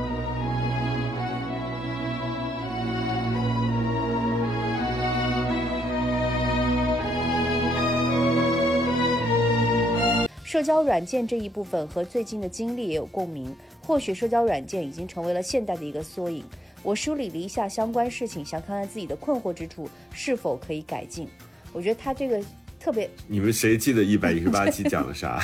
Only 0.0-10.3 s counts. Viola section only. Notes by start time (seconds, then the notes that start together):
Already playing: B3 D#4
0.42 C#4 E4
1.52 C#4 E4
2.62 C#4 E4
3.70 C#4 E4
4.79 B3 D#4
5.87 B3 D#4
7.04 B3 E4
9.21 A#3 D4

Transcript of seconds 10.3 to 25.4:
社交软件这一部分和最近的经历也有共鸣。或许社交软件已经成为了现代的一个缩影。我梳理了一下相关事情，想看看自己的困惑之处是否可以改进。我觉得他这个特别你们谁记得一百一十八期讲了啥？